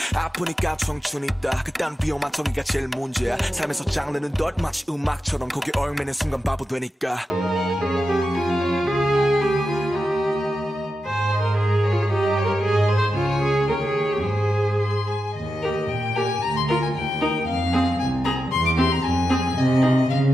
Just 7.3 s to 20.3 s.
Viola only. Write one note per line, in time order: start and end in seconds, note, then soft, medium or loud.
7.30 7.83 A#4 medium
7.82 8.08 G#4 medium
8.08 8.16 G4 medium
8.34 8.89 F4 medium
8.87 9.43 G#4 medium
9.41 9.68 G4 medium
9.68 9.96 F4 medium
9.95 10.50 G4 medium
11.05 11.38 C5 medium
11.41 11.56 A#4 medium
11.57 11.94 G#4 medium
11.92 12.04 F4 medium
12.02 12.11 G#4 medium
12.10 12.44 G4 medium
12.45 12.52 A#4 medium
12.62 12.96 G#4 medium
12.98 13.05 C5 medium
13.15 13.41 F4 medium
13.42 13.68 G#4 medium
13.69 13.74 A#4 medium
13.83 14.14 G#4 medium
14.12 14.24 G4 soft
14.24 15.08 G#4 medium
15.64 15.76 G4 soft
16.17 16.29 G4 soft
16.70 16.81 F4 medium
17.21 17.33 D#4 soft
17.74 17.86 C4 medium
18.25 18.37 C4 medium
18.77 18.89 C4 medium
19.30 19.42 C4 medium
19.83 19.91 D#4 medium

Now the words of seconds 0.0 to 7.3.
아프니까 청춘이다. 그딴 비용만 정의가 제일 문제야. 삶에서 장르는 덜 마치 음악처럼. 거기 얼매는 순간 바보 되니까.